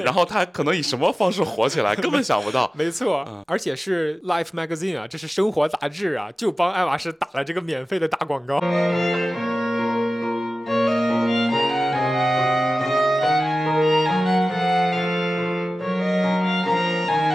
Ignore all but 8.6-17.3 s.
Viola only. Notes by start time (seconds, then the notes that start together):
Already playing: A#4
8.92 A4
9.35 A#4
10.66 A#4
11.53 A#4
11.95 D#5
12.80 D#5
13.22 A#4
14.50 A4
14.95 A4
15.81 A#4
16.65 A#4
17.09 A#4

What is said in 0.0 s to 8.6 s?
然后他可能以什么方式火起来，根本想不到。没错，而且是 Life Magazine 啊，这是生活杂志啊，就帮爱马仕打了这个免费的大广告。